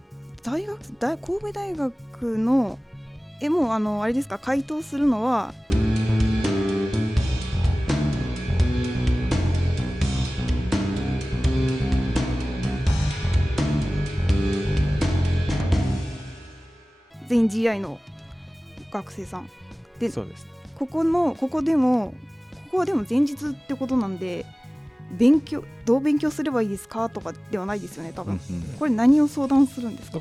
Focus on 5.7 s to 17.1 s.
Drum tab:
CC |------------|x-----------|------------|x-----------|
RD |x-x-x-x-x-x-|--x-x-x-x-x-|x-x-x-x-x-x-|--x-x-x-x-x-|
HH |------------|------------|------------|------------|
SD |------o-----|------o-----|------o-----|------o-----|
FT |------------|------------|------------|------------|
BD |o---o-------|o---o-------|o---o-------|o---o-------|

CC |------------|x-----------|------------|------------|
RD |x-x-x-x-x-x-|--x-x-x-x-x-|x-x-x-x-x---|------------|
HH |------------|------------|------------|o-----------|
SD |------o-----|------o-----|------o---o-|o-----------|
FT |------------|------------|-----------o|------------|
BD |o---o-------|o---o-------|o---o-------|o-----------|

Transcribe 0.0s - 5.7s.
大学大神戸大学のえもうあのあれですか回答するのは